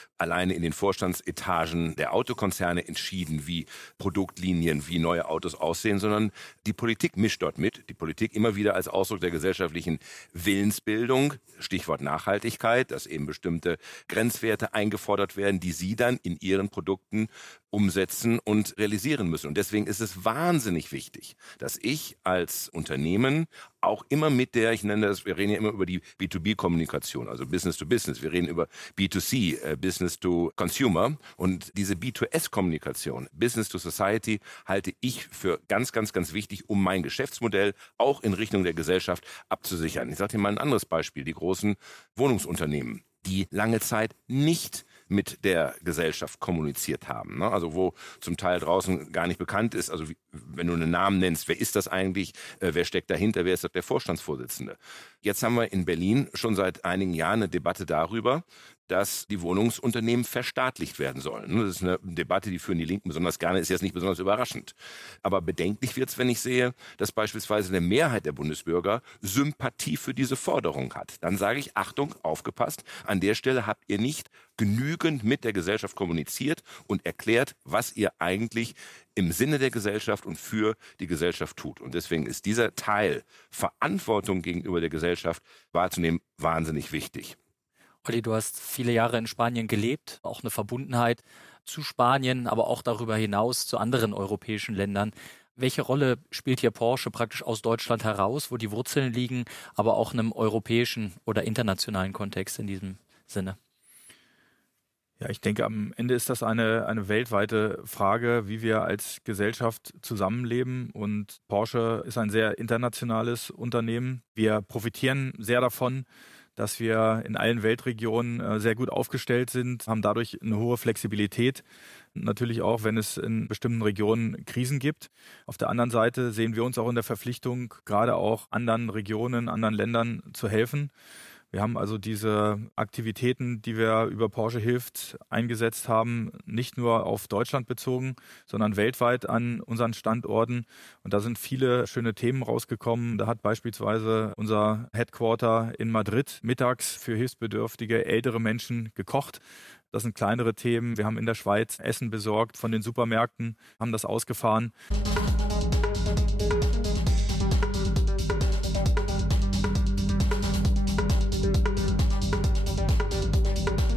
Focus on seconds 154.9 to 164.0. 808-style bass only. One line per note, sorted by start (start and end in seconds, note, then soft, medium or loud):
155.05 155.16 G#1 medium
155.16 155.27 G#1 medium
155.50 155.61 G#1 medium
155.61 155.72 G#1 medium
155.95 156.05 G#1 medium
156.06 156.17 G#1 medium
156.39 156.50 G#1 loud
156.51 156.62 G#1 medium
156.84 156.95 G#1 loud
156.95 157.06 G#1 medium
157.29 157.40 G1 medium
157.40 157.51 G1 medium
157.74 157.84 G1 medium
157.85 157.96 G1 medium
158.19 158.29 G1 loud
158.30 158.41 G1 medium
158.63 158.74 G1 loud
158.75 158.85 G1 medium
159.08 159.19 G1 medium
159.19 159.30 G1 medium
159.53 159.64 G1 medium
159.64 159.75 G1 medium
159.98 160.08 G1 medium
160.09 160.20 G1 medium
160.42 160.53 G1 loud
160.54 160.65 G1 medium
160.87 160.98 G1 medium
160.98 161.09 G1 medium
161.32 161.43 G1 medium
161.43 161.54 G1 medium
161.77 161.87 G1 loud
161.88 161.99 G1 medium
162.22 162.32 G1 loud
162.33 162.44 G1 medium
162.66 162.77 G1 loud
162.78 162.88 G1 medium
163.11 163.22 G1 medium
163.22 163.33 G1 medium
163.56 163.66 G1 loud
163.67 163.78 G1 medium